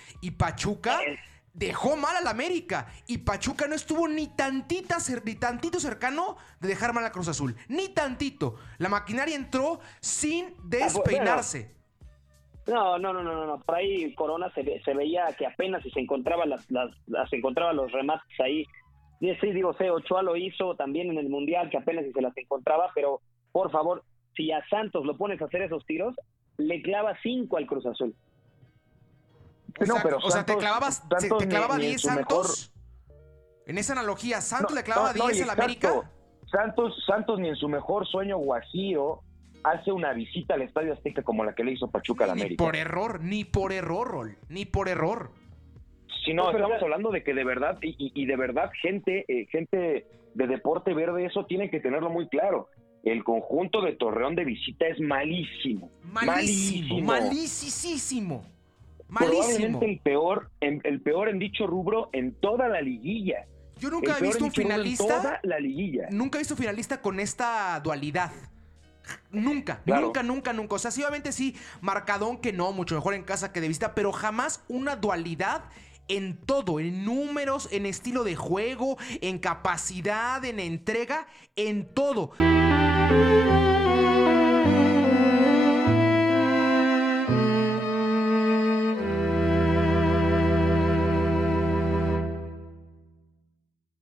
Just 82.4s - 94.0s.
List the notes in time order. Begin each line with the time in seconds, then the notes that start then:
Already playing: E2 E4 G4
82.70 D4
83.09 C4 A4
83.46 E2 G4
83.86 B3 F#4 B4
84.26 E4
84.64 G2 B3 D4 E5
85.04 B3 C4 E5
85.45 D4
85.86 A2 E4
86.31 C4 E5
87.28 B2 A3 D#5
87.83 A3 D#5
89.03 E2 G3 E4 B4